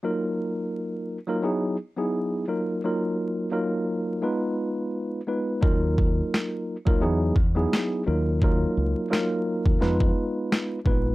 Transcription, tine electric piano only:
X:1
M:4/4
L:1/16
Q:"Swing 16ths" 1/4=86
K:Ebm
V:1 name="Tine electric piano"
[G,B,EFB]6 z [G,B,EFB] [^F,=B,^D=E^G]2 z [F,B,DEG]3 [_G,_B,_E=FB]2 | [G,B,EFB]4 [G,B,EFB]4 [A,CEFc]6 [A,CEFc]2 | [G,B,EFB]6 z [G,B,EFB] [^F,=B,^D=E^G]2 z [F,B,DEG]3 [_G,_B,_E=FB]2 | [G,B,EFB]4 [G,B,EFB]4 [A,CEFc]6 [A,CEFc]2 |]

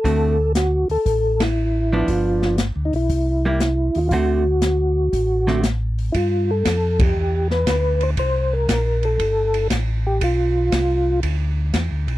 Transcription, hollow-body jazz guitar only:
X:1
M:4/4
L:1/8
Q:"Swing" 1/4=118
K:Gmix
V:1 name="Hollow-body jazz guitar"
[D,A,C^F] z6 [=F,B,D]- | [F,B,D]2 z3 [G,_B,E] z2 | [D,A,C^F] z4 [D,A,CF] z2 | z8 |
z8 | z8 |]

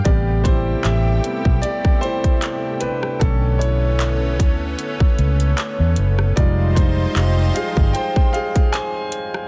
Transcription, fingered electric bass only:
X:1
M:4/4
L:1/16
Q:"Swing 16ths" 1/4=76
K:Bphr
V:1 name="Fingered electric bass" clef=bass
A,,,4 A,,,2 z B,,, z8 | B,,,6 D,,2 z2 ^C,,2 z E,, F,,,2 | =F,,,4 F,,,2 z G,,, z8 |]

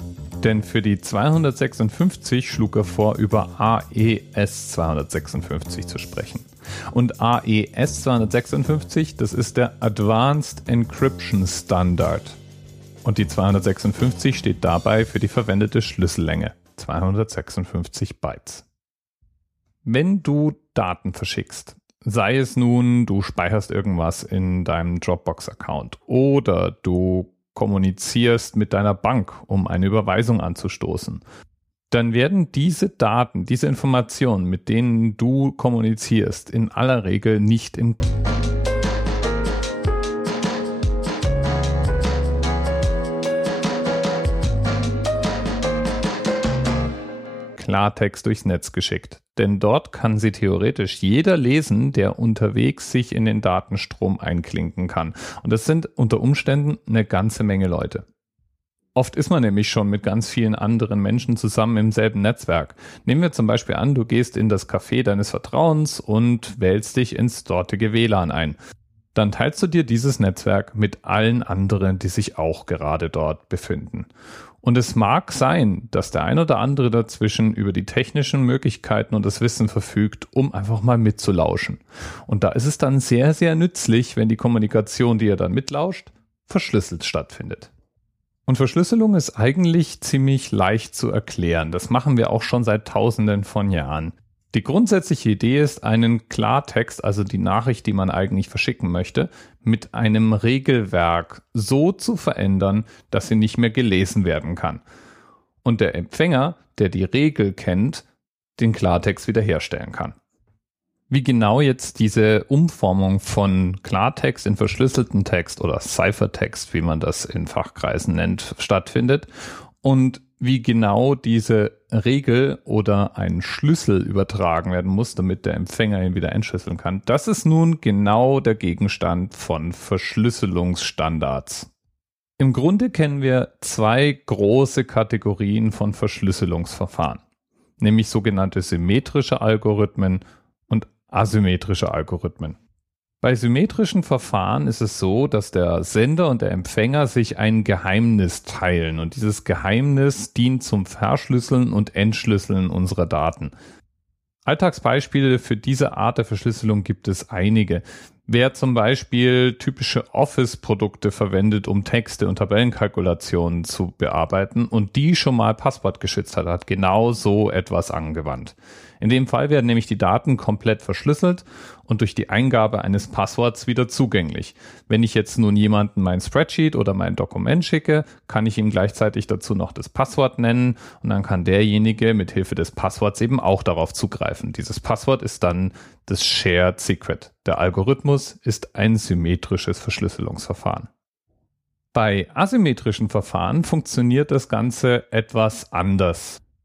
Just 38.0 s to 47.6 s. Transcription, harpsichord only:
X:1
M:4/4
L:1/16
Q:"Swing 16ths" 1/4=75
K:G#m
V:1 name="Harpsichord"
z [D,A,^B,A] z4 [D,A,B,G] z8 z | z [E,B,CG]4- [E,B,CG] [E,B,CG]6- [E,B,CG] [E,B,CA]3 | z [D,A,^B,A] z4 [D,A,B,G] z4 [D,A,B,G] z4 |]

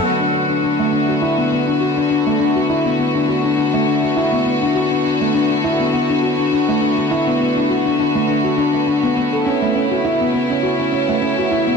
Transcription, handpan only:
X:1
M:4/4
L:1/16
Q:"Swing 16ths" 1/4=102
K:Bm
V:1 name="Handpan"
B, D F D D A, D F E B, B, D F D D A, | D F E B, B, D F D D A, D F E B, B, D | F D D A, D F E B, B, D F D D A, D F | E B, B, D F D D A, D F D A, D B, B, A |
C A, C F E B, B, C F C C A, C F E B, |]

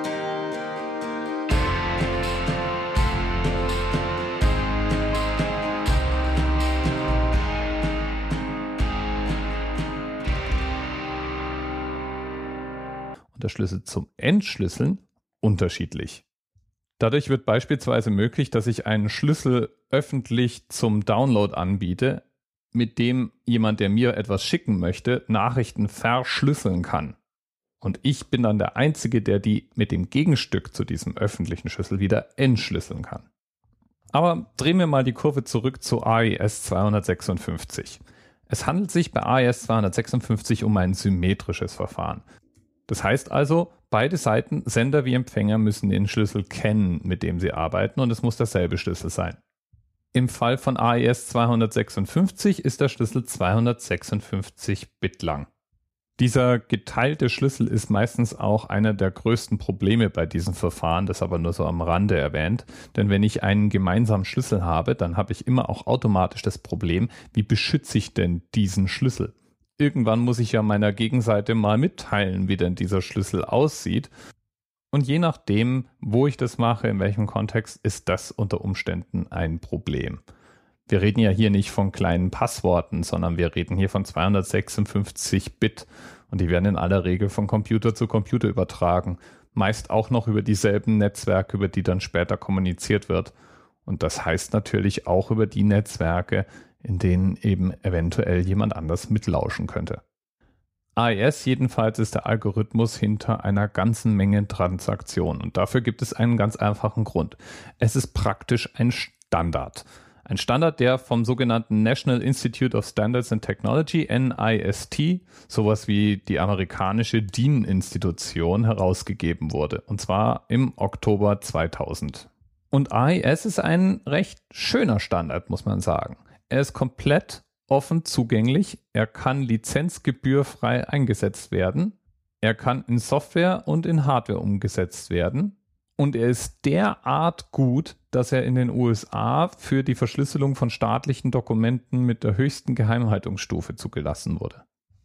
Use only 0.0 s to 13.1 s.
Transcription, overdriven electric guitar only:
X:1
M:3/4
L:1/8
Q:1/4=124
K:Cm
V:1 name="Overdriven electric guitar"
z6 | [F,CF=Ac]3 [F,CFAc]3 | [F,CF=Ac]3 [F,CFAc]3 | [A,CEAc]3 [A,CEAc]3 |
[C,G,CEGc]3 [C,G,CEGc]3 | [A,CEA]6 | [A,CEA]6 | [C,E,G,CG] [C,E,G,CG]4- [C,E,G,CG]- |
[C,E,G,CG]6 |]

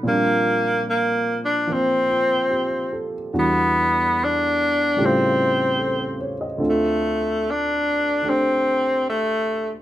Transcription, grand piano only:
X:1
M:4/4
L:1/16
Q:"Swing" 1/4=73
K:Bb
V:1 name="Grand piano"
z8 z2 F2 G2 A2- | A z8 z3 A ^B ^c e | z16 |]
V:2 name="Grand piano"
[B,,F,G,CD]8 [F,B,C]8 | [=E,,=E,G,D^F]8 [A,,^C,G,A,^EG]8 | [D,,D,CFA]8 [D,A,DG]8 |]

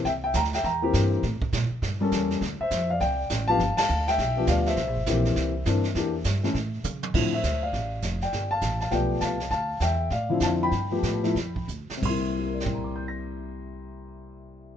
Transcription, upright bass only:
X:1
M:4/4
L:1/8
Q:"Swing" 1/4=203
K:Cmix
V:1 name="Upright bass" clef=bass
C,,2 D,,2 E,,2 G,,2 | A,, z B,, z G,,2 E,,2 | D,, z F,,2 C,,2 A,,,2 | G,,, z D,,2 =B,,,2 D,,2 |
(3C,, B,,, G,,, B,,,2 C,,2 G,,2 | E,,2 G,,2 A,,2 ^C,2 | A,,2 D,,2 A,,,2 F,,,2 | G,,,2 A,,,2 =B,,,2 C,,2 |
D,,2 E,,2 A,,2 F,,2 | G,,2 A,,2 F,,2 D,, z | C,,8- | C,,8 |]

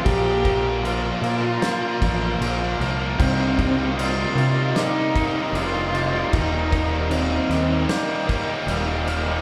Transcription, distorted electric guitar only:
X:1
M:4/4
L:1/16
Q:1/4=76
K:Cm
V:1 name="Distorted electric guitar"
[B,,F,B,FB] [B,FB] [F,B,FB] [B,FB] [B,,F,B,FB]2 [F,B,FB]3 [B,FB] [F,B,FB] [B,FB] [B,,F,B,FB]2 [F,B,FB] [B,FB] | [C,,G,,C,G,B,E] [C,G,B,E] [C,G,B,E] [C,G,B,E] [C,,G,,C,G,B,E]2 [C,G,B,E]3 [C,G,B,E] [C,G,B,E] [C,G,B,E] [C,,G,,C,G,B,E]2 [C,G,B,E] [C,G,B,E] | [E,,B,,E,G,B,E] [E,G,B,E] [E,G,B,E] [E,G,B,E] [E,,B,,E,G,B,E]2 [E,G,B,E]3 [E,G,B,E] [E,G,B,E] [E,G,B,E] [E,,B,,E,G,B,E]2 [E,G,B,E] [E,G,B,E] |]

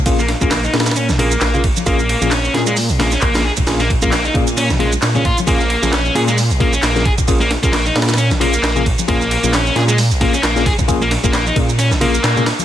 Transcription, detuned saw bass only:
X:1
M:4/4
L:1/16
Q:"Swing 16ths" 1/4=133
K:Bbm
V:1 name="Detuned saw bass" clef=bass
B,,,2 z B,,,2 z B,,3 B,,,2 z B,,,2 z2 | B,,,2 z B,,,2 z B,,3 B,,,2 z B,,,2 z2 | B,,,2 z B,,,2 z B,,3 B,,,2 z B,,2 z2 | B,,,2 z B,,,2 z B,,3 B,,,2 z B,,,2 z2 |
B,,,2 z B,,,2 z B,,3 B,,,2 z B,,,2 z2 | B,,,2 z B,,,2 z B,,3 B,,,2 z B,,,2 z2 | B,,,2 z B,,,2 z B,,3 B,,,2 z B,,2 z2 |]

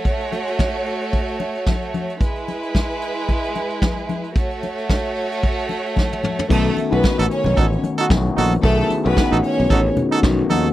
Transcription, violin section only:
X:1
M:4/4
L:1/16
Q:"Swing 16ths" 1/4=112
K:Bmix
V:1 name="Violin section"
[A,Fc]16 | [G,EB]16 | [A,Fc]16 | [A,A]2 z [B,B]3 [Cc]4 z6 |
[A,A]2 z [B,B]3 [Cc]4 z6 |]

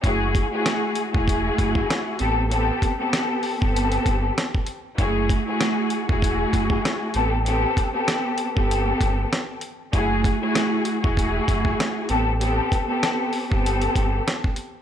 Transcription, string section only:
X:1
M:4/4
L:1/16
Q:"Swing 16ths" 1/4=97
K:A
V:1 name="String section"
[A,EFG]3 [A,EFG]4 [A,EFG]6- [A,EFG] [B,=C=GA] z | [B,=C=GA]3 [B,CGA]4 [B,CGA]6 z3 | [A,EFG]3 [A,EFG]4 [A,EFG]6- [A,EFG] [B,=C=GA] z | [B,=C=GA]3 [B,CGA]4 [B,CGA]6 z3 |
[A,EFG]3 [A,EFG]4 [A,EFG]6- [A,EFG] [B,=C=GA] z | [B,=C=GA]3 [B,CGA]4 [B,CGA]6 z3 |]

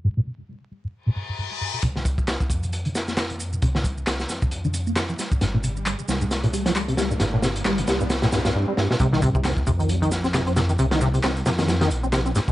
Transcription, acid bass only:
X:1
M:4/4
L:1/16
Q:"Swing 16ths" 1/4=134
K:Cm
V:1 name="Acid bass" clef=bass
G,, =A,, C, z G, G,, G, G,, z A,, G,, G,, G,, G, G,, =B,, | C, D, z4 C C, z D, z B, C F, C C, | C, D, F, z C C, C C, z D, C B, C F, G, G,, | G,, =A,, C, z G, G,, G, G,, z A,, G, F, G, C, G, G,, |
G,, =A,, C, z G, G,, G, G,, z A,, G,, G,, G,, G, G,, =B,, | C, E, C, C, C z C, E, G, E, z C C, C C, E, | C, E, C, C, C z C, E, G, E, z C C, C G,, =B,, |]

